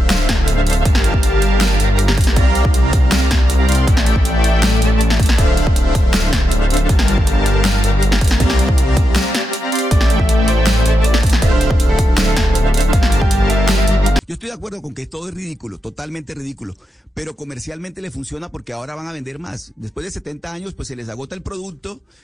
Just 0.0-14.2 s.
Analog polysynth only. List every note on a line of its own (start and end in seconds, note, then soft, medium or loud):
0.00 0.27 D4 medium
0.00 0.27 A4 medium
0.00 0.27 C5 medium
0.00 0.27 E5 medium
0.00 0.27 F5 loud
0.29 0.83 A4 medium
0.85 1.78 G3 medium
0.85 1.78 G4 medium
0.85 1.78 A#4 medium
0.85 1.78 F5 medium
0.85 1.78 A5 medium
1.80 2.34 G3 loud
1.80 2.34 G4 medium
1.80 2.34 A#4 medium
1.80 2.34 F5 medium
1.80 2.34 A#5 loud
2.36 3.29 C4 medium
2.36 3.29 G4 medium
2.36 3.29 D5 medium
2.36 3.29 F5 medium
2.36 3.29 A#5 medium
3.31 3.66 C4 medium
3.31 3.66 G4 medium
3.31 3.66 D5 medium
3.31 3.66 F5 medium
3.69 3.85 C4 medium
3.69 3.85 G4 medium
3.69 3.85 D5 medium
3.69 3.85 F5 medium
3.69 3.85 C6 medium
3.87 4.79 A3 medium
3.87 4.80 A4 medium
3.87 4.79 D5 medium
3.87 4.79 E5 medium
3.87 4.79 G5 loud
4.82 5.36 A3 medium
4.82 5.36 A4 medium
4.82 5.36 D5 medium
4.82 5.36 E5 medium
4.82 5.36 A5 loud
5.38 6.30 D4 medium
5.38 6.30 A4 medium
5.38 6.30 C5 medium
5.38 6.30 E5 medium
5.38 6.30 F5 loud
6.89 7.81 G3 medium
6.89 7.81 G4 medium
6.89 7.81 A#4 medium
6.89 7.81 F5 medium
6.89 7.81 A5 loud
7.84 8.38 G3 medium
7.84 8.38 G4 medium
7.84 8.38 A#4 medium
7.84 8.38 F5 medium
7.84 8.38 A#5 loud
8.40 9.32 C4 medium
8.40 9.32 G4 medium
8.40 9.32 D5 medium
8.40 9.32 F5 medium
8.40 9.32 A#5 loud
9.34 9.70 C4 medium
9.34 9.70 G4 medium
9.34 9.70 D5 medium
9.34 9.70 F5 medium
9.34 9.70 A#5 medium
9.72 9.89 C4 medium
9.72 9.89 G4 medium
9.72 9.89 D5 medium
9.72 9.89 F5 medium
9.72 9.89 C6 medium
9.91 10.83 A3 medium
9.91 10.83 A4 medium
9.91 10.83 D5 medium
9.91 10.83 E5 medium
10.85 11.40 A3 medium
10.85 11.40 A4 medium
10.85 11.40 D5 medium
10.85 11.40 E5 medium
10.85 11.40 A5 loud
11.42 12.34 D4 medium
11.42 12.34 A4 medium
11.42 12.34 C5 medium
11.42 12.34 E5 medium
11.42 12.34 F5 loud
12.36 12.91 D4 loud
12.36 12.91 A4 medium
12.36 12.91 C5 medium
12.36 12.91 F5 loud
12.93 13.85 G3 medium
12.93 13.85 G4 medium
12.93 13.85 A#4 medium
12.93 13.85 F5 medium
12.93 13.85 A5 loud
13.87 14.19 G3 medium
13.87 14.19 G4 medium
13.87 14.19 A#4 medium
13.87 14.19 F5 medium
13.87 14.19 A#5 loud